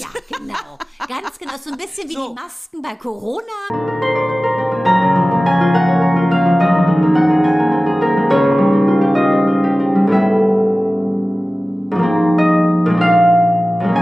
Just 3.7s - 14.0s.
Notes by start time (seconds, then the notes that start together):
Already playing: A#2 D3 A#3 C4 A#4 C5 A#5
3.73 D4
3.87 A#4
4.02 C5 C6
4.15 D5
4.29 C5
4.43 A#4
4.58 C4
4.72 A#3
4.85 F#2 A#5
5.02 C#3
5.16 F3
5.31 A#3
5.46 C#4 G#5
5.61 F4
5.74 A#4 F#5
5.88 C#5
6.01 A#4
6.16 F4
6.31 A#3 F5
6.45 F3
6.60 F#2 D#5
6.74 D#3
6.87 G#3
7.03 A#3
7.15 C4 F#5
7.30 G#4
7.44 C4 G#5
7.59 A#3
7.71 C4
7.86 G#4
8.01 A#3 A#4
8.17 G#3
8.30 C#2 C#5
8.44 G#2
8.58 G3
8.73 C4
8.88 F4
9.01 G4
9.15 F4 D#5
9.32 C4
9.47 F4
9.64 G4
9.80 C4
9.95 G3
10.07 A2 G3 B3 C#4
10.12 E5
11.91 G#2 F3
11.99 A#3 C4
12.38 D#5
12.86 A#2
12.90 G#3
12.94 C4 D4
13.01 F5
13.80 F#2 G#3
13.89 A#3 C#4
13.96 G#5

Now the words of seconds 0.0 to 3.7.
Ja, genau. Ganz genau. So ein bisschen wie So. die Masken bei Corona.